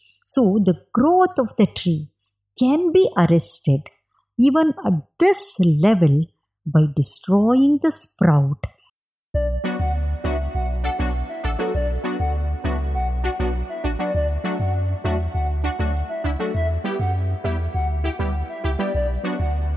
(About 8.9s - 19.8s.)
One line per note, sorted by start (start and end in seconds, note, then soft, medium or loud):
9.34 9.57 B1 loud
9.34 9.47 D5 loud
9.64 9.76 F#3 medium
9.64 9.76 B3 medium
9.64 9.76 D4 medium
9.64 9.76 F#4 medium
9.79 10.14 D2 loud
9.79 9.92 F#5 medium
10.24 10.47 C#2 loud
10.24 10.36 F#3 medium
10.24 10.36 B3 medium
10.24 10.36 D4 medium
10.24 10.37 F#4 medium
10.24 10.37 E5 medium
10.54 10.89 B1 medium
10.54 10.67 F#5 medium
10.84 10.90 D4 medium
10.84 10.90 A4 medium
10.84 10.97 F#5 medium
10.99 11.22 B1 medium
10.99 11.11 F#3 medium
10.99 11.11 B3 medium
10.99 11.11 D4 medium
10.99 11.11 F#4 medium
11.29 11.42 E5 medium
11.43 11.56 A1 medium
11.43 11.50 D4 medium
11.43 11.50 A4 medium
11.58 11.71 F#3 medium
11.58 11.71 B3 medium
11.58 11.71 D4 medium
11.58 11.71 F#4 medium
11.58 11.72 A4 medium
11.74 11.97 B1 loud
11.74 11.87 D5 loud
12.03 12.16 F#3 medium
12.03 12.16 B3 medium
12.03 12.16 D4 medium
12.03 12.16 F#4 medium
12.19 12.54 D2 medium
12.19 12.32 F#5 medium
12.64 12.96 C#2 medium
12.64 12.76 F#3 medium
12.64 12.76 B3 medium
12.64 12.76 D4 medium
12.64 12.76 F#4 medium
12.64 12.77 E5 medium
12.94 13.29 B1 medium
12.94 13.07 F#5 medium
13.23 13.30 D4 medium
13.23 13.30 F#4 medium
13.23 13.37 F#5 medium
13.39 13.62 B1 medium
13.39 13.51 F#3 medium
13.39 13.51 B3 medium
13.39 13.51 D4 medium
13.39 13.52 F#4 medium
13.69 13.82 E5 medium
13.84 13.96 A1 medium
13.84 13.90 D4 medium
13.84 13.90 F#4 medium
13.99 14.11 F#3 medium
13.99 14.11 B3 medium
13.99 14.11 D4 medium
13.99 14.11 F#4 medium
13.99 14.12 D5 medium
14.14 14.37 D2 loud
14.14 14.27 D5 loud
14.44 14.56 F#3 medium
14.44 14.56 A3 medium
14.44 14.56 D4 medium
14.44 14.56 F#4 medium
14.59 14.94 F#2 loud
14.59 14.72 F#5 medium
15.04 15.27 E2 medium
15.04 15.16 F#3 medium
15.04 15.16 A3 medium
15.04 15.16 D4 medium
15.04 15.17 F#4 medium
15.04 15.17 E5 medium
15.34 15.69 D2 medium
15.34 15.47 F#5 medium
15.63 15.70 D4 medium
15.63 15.70 F#4 medium
15.63 15.77 F#5 medium
15.79 16.02 D2 loud
15.79 15.91 F#3 medium
15.79 15.91 A3 medium
15.79 15.91 D4 medium
15.79 15.91 F#4 medium
16.09 16.22 E5 medium
16.24 16.36 C#2 medium
16.24 16.30 D4 medium
16.24 16.31 E4 medium
16.39 16.51 F#3 medium
16.39 16.51 A3 medium
16.39 16.51 D4 medium
16.39 16.52 F#4 medium
16.39 16.52 A4 medium
16.54 16.77 E2 loud
16.54 16.67 E5 loud
16.84 16.96 G3 medium
16.84 16.96 B3 medium
16.84 16.96 E4 medium
16.84 16.97 G4 medium
16.99 17.34 F#2 loud
16.99 17.12 F#5 medium
17.44 17.67 E2 medium
17.44 17.56 G3 medium
17.44 17.56 B3 medium
17.44 17.56 E4 medium
17.44 17.57 G4 medium
17.44 17.57 E5 medium
17.74 18.09 D2 medium
17.74 17.87 F#5 medium
18.04 18.10 E4 medium
18.04 18.11 G4 medium
18.04 18.17 F#5 medium
18.19 18.42 D2 medium
18.19 18.31 G3 medium
18.19 18.31 B3 medium
18.19 18.31 E4 medium
18.19 18.32 G4 medium
18.49 18.62 E5 medium
18.64 18.76 C#2 medium
18.64 18.70 E4 medium
18.64 18.70 G4 medium
18.79 18.91 G3 medium
18.79 18.91 B3 medium
18.79 18.91 E4 medium
18.79 18.91 G4 medium
18.79 18.92 D5 medium
18.94 19.17 B1 loud
18.94 19.07 D5 loud
19.23 19.36 F#3 medium
19.23 19.36 B3 medium
19.23 19.36 D4 medium
19.23 19.36 F#4 medium
19.39 19.74 D2 loud
19.39 19.52 F#5 medium